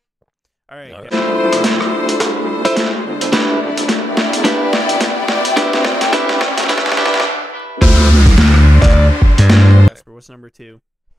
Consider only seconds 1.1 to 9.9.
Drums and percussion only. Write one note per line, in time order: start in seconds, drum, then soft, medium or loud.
1.53 cross-stick medium
1.53 closed hi-hat medium
1.64 kick medium
1.64 snare medium
1.64 closed hi-hat medium
1.81 cross-stick medium
2.09 closed hi-hat medium
2.20 kick medium
2.20 snare medium
2.20 closed hi-hat medium
2.65 closed hi-hat medium
2.76 kick loud
2.76 snare medium
2.76 closed hi-hat medium
3.21 closed hi-hat medium
3.32 kick loud
3.32 snare medium
3.32 closed hi-hat medium
3.77 closed hi-hat medium
3.88 kick medium
3.88 snare medium
3.88 closed hi-hat medium
4.17 snare medium
4.33 closed hi-hat medium
4.45 kick loud
4.45 snare medium
4.45 closed hi-hat medium
4.73 snare medium
4.89 closed hi-hat medium
5.01 kick loud
5.01 snare medium
5.01 closed hi-hat medium
5.28 snare medium
5.45 closed hi-hat medium
5.57 kick loud
5.57 snare medium
5.57 closed hi-hat medium
5.73 snare medium
5.84 snare medium
6.01 snare medium
6.01 closed hi-hat medium
6.13 kick medium
6.13 snare loud
6.13 closed hi-hat medium
6.29 snare medium
6.41 snare loud
6.58 snare medium
6.58 closed hi-hat medium
6.60 snare medium
6.64 snare medium
6.67 kick loud
6.67 snare soft
6.69 snare loud
6.69 closed hi-hat medium
6.73 snare soft
6.78 snare medium
6.82 snare soft
6.86 snare medium
6.92 snare medium
6.97 snare loud
7.06 snare medium
7.14 snare loud
7.20 snare loud
7.81 kick loud
7.81 cross-stick soft
7.81 closed hi-hat medium
7.81 crash loud
8.26 kick loud
8.26 cross-stick medium
8.26 closed hi-hat medium
8.38 snare loud
8.38 closed hi-hat medium
8.54 cross-stick medium
8.82 kick loud
8.82 closed hi-hat medium
8.84 closed hi-hat medium
8.88 closed hi-hat soft
8.90 closed hi-hat soft
8.92 closed hi-hat soft
9.22 kick medium
9.38 closed hi-hat medium
9.50 snare loud
9.50 closed hi-hat medium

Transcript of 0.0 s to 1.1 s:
All right, All right.